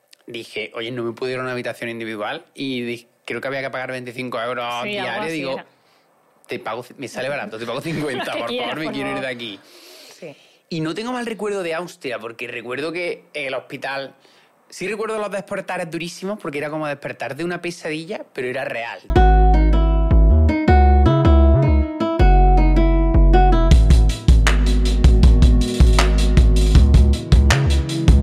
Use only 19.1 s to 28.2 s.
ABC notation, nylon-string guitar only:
X:1
M:4/4
L:1/8
Q:1/4=158
K:G#m
V:1 name="Nylon-string guitar"
F2 D E4 D | F2 E E2 D2 E | F2 D E3 F E | z8 |
z8 | z8 |]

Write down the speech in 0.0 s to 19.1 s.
dije, oye, no me puedo ir a una habitación individual y creo que había que pagar 25 euros Sí, diarios. Digo, era. te pago, me sale barato, te pago 50, Lo que por quieras, favor, me por quiero ir favor. de aquí. Sí. Y no tengo mal recuerdo de Austria, porque recuerdo que en el hospital. Sí recuerdo los despertares durísimos, porque era como despertar de una pesadilla, pero era real.